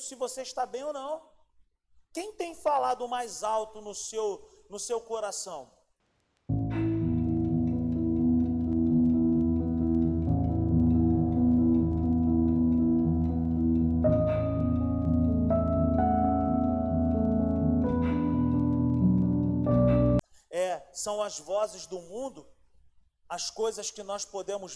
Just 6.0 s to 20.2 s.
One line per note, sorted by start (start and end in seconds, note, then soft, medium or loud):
6.49 8.40 A1 soft
6.75 7.14 E4 soft
7.01 7.39 E2 soft
7.26 7.64 E4 soft
7.49 7.87 E2 soft
7.72 8.11 B3 soft
7.96 8.34 E4 soft
8.19 8.57 E2 soft
8.43 8.81 B3 soft
8.67 9.04 E4 soft
8.90 9.27 E2 soft
9.14 9.50 E4 soft
9.35 9.73 E2 soft
9.60 9.96 B3 soft
9.80 10.17 E4 soft
10.05 10.40 E2 soft
10.27 11.99 A1 soft
10.49 10.84 E4 soft
10.71 11.05 E2 soft
10.94 11.28 E4 soft
11.15 11.49 E2 soft
11.36 11.71 B3 soft
11.58 11.94 E4 soft
11.79 12.17 E2 soft
12.03 12.42 B3 soft
12.27 12.67 E4 soft
12.53 12.93 E2 soft
12.79 13.19 E4 soft
13.04 13.46 E2 soft
13.29 13.72 B3 soft
13.56 13.97 E4 soft
13.81 14.06 E2 soft
14.04 15.95 A1 soft
14.04 15.52 D#5 medium
14.31 14.71 C#4 soft
14.57 14.96 E2 soft
14.80 15.20 C#4 soft
15.04 15.43 E2 soft
15.28 15.67 A3 soft
15.50 15.90 C#4 soft
15.50 15.98 E5 soft
15.76 16.13 E2 soft
15.98 16.36 A3 soft
15.98 17.83 F#5 medium
16.23 16.59 C#4 soft
16.46 16.82 E2 soft
16.69 17.05 C#4 soft
16.91 17.27 E2 soft
17.14 17.51 A3 soft
17.39 17.75 C#4 soft
17.61 17.84 E2 soft
17.84 19.66 E2 soft
17.84 19.68 B4 medium
18.10 18.46 D4 soft
18.33 18.68 B2 soft
18.54 18.90 D4 soft
18.78 19.14 B2 soft
19.01 19.37 F#3 soft
19.22 19.59 D4 soft
19.48 19.69 B2 soft
19.66 20.19 B1 soft
19.66 20.19 D5 medium
19.91 20.19 D4 soft
20.12 20.19 F#2 soft